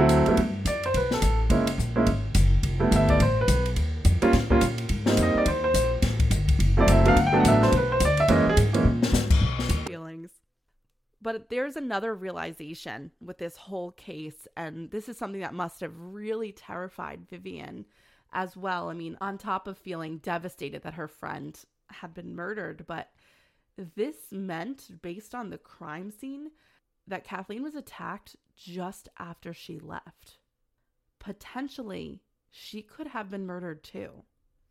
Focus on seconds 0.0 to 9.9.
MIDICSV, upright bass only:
0, 0, Header, 1, 3, 480
1, 0, Start_track
1, 0, Tempo, 282619
1, 637, Time_signature, 4, 2, 24, 8
1, 16772, End_track
2, 0, Start_track
2, 0, Title_t, "Upright bass"
2, 0, Program_c, 0, 32
2, 0, Note_on_c, 0, 38, 79
2, 392, Note_off_c, 0, 38, 0
2, 640, Note_on_c, 0, 43, 71
2, 1097, Note_off_c, 0, 43, 0
2, 1107, Note_on_c, 0, 42, 77
2, 1578, Note_off_c, 0, 42, 0
2, 1599, Note_on_c, 0, 35, 75
2, 2064, Note_off_c, 0, 35, 0
2, 2074, Note_on_c, 0, 33, 82
2, 2536, Note_off_c, 0, 33, 0
2, 2546, Note_on_c, 0, 30, 71
2, 3013, Note_off_c, 0, 30, 0
2, 3023, Note_on_c, 0, 34, 84
2, 3497, Note_off_c, 0, 34, 0
2, 3512, Note_on_c, 0, 32, 76
2, 3977, Note_off_c, 0, 32, 0
2, 3988, Note_on_c, 0, 30, 83
2, 4459, Note_off_c, 0, 30, 0
2, 4466, Note_on_c, 0, 29, 76
2, 4939, Note_off_c, 0, 29, 0
2, 4947, Note_on_c, 0, 31, 84
2, 5419, Note_off_c, 0, 31, 0
2, 5435, Note_on_c, 0, 33, 82
2, 5897, Note_off_c, 0, 33, 0
2, 5907, Note_on_c, 0, 35, 84
2, 6379, Note_off_c, 0, 35, 0
2, 6392, Note_on_c, 0, 39, 72
2, 6862, Note_off_c, 0, 39, 0
2, 6876, Note_on_c, 0, 41, 80
2, 7149, Note_off_c, 0, 41, 0
2, 7354, Note_on_c, 0, 45, 79
2, 7822, Note_off_c, 0, 45, 0
2, 7840, Note_on_c, 0, 46, 76
2, 8306, Note_off_c, 0, 46, 0
2, 8315, Note_on_c, 0, 44, 76
2, 8777, Note_off_c, 0, 44, 0
2, 8787, Note_on_c, 0, 41, 85
2, 9064, Note_off_c, 0, 41, 0
2, 9270, Note_on_c, 0, 39, 81
2, 9740, Note_off_c, 0, 39, 0
2, 9750, Note_on_c, 0, 34, 81
2, 10220, Note_off_c, 0, 34, 0
2, 10231, Note_on_c, 0, 33, 74
2, 10700, Note_off_c, 0, 33, 0
2, 10709, Note_on_c, 0, 31, 87
2, 11179, Note_off_c, 0, 31, 0
2, 11190, Note_on_c, 0, 30, 77
2, 11659, Note_off_c, 0, 30, 0
2, 11672, Note_on_c, 0, 30, 85
2, 12140, Note_off_c, 0, 30, 0
2, 12159, Note_on_c, 0, 31, 80
2, 12623, Note_off_c, 0, 31, 0
2, 12637, Note_on_c, 0, 33, 89
2, 13102, Note_off_c, 0, 33, 0
2, 13114, Note_on_c, 0, 35, 85
2, 13580, Note_off_c, 0, 35, 0
2, 13593, Note_on_c, 0, 38, 84
2, 14056, Note_off_c, 0, 38, 0
2, 14066, Note_on_c, 0, 42, 82
2, 14341, Note_off_c, 0, 42, 0
2, 14552, Note_on_c, 0, 44, 93
2, 15015, Note_off_c, 0, 44, 0
2, 15025, Note_on_c, 0, 46, 84
2, 15483, Note_off_c, 0, 46, 0
2, 15493, Note_on_c, 0, 44, 89
2, 15969, Note_off_c, 0, 44, 0
2, 15989, Note_on_c, 0, 35, 77
2, 16450, Note_off_c, 0, 35, 0
2, 16460, Note_on_c, 0, 39, 83
2, 16737, Note_off_c, 0, 39, 0
2, 16772, End_track
3, 0, Start_track
3, 0, Title_t, "Muted upright bass strokes"
3, 467, Note_on_c, 9, 29, 40
3, 637, Note_off_c, 9, 29, 0
3, 7175, Note_on_c, 9, 29, 37
3, 7344, Note_off_c, 9, 29, 0
3, 9084, Note_on_c, 9, 29, 41
3, 9254, Note_off_c, 9, 29, 0
3, 14368, Note_on_c, 9, 29, 41
3, 14537, Note_off_c, 9, 29, 0
3, 16772, End_track
0, 0, End_of_file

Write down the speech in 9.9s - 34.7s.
our feelings. But there's another realization with this whole case, and this is something that must have really terrified Vivian as well. I mean, on top of feeling devastated that her friend had been murdered, but this meant, based on the crime scene, that Kathleen was attacked just after she left potentially she could have been murdered too.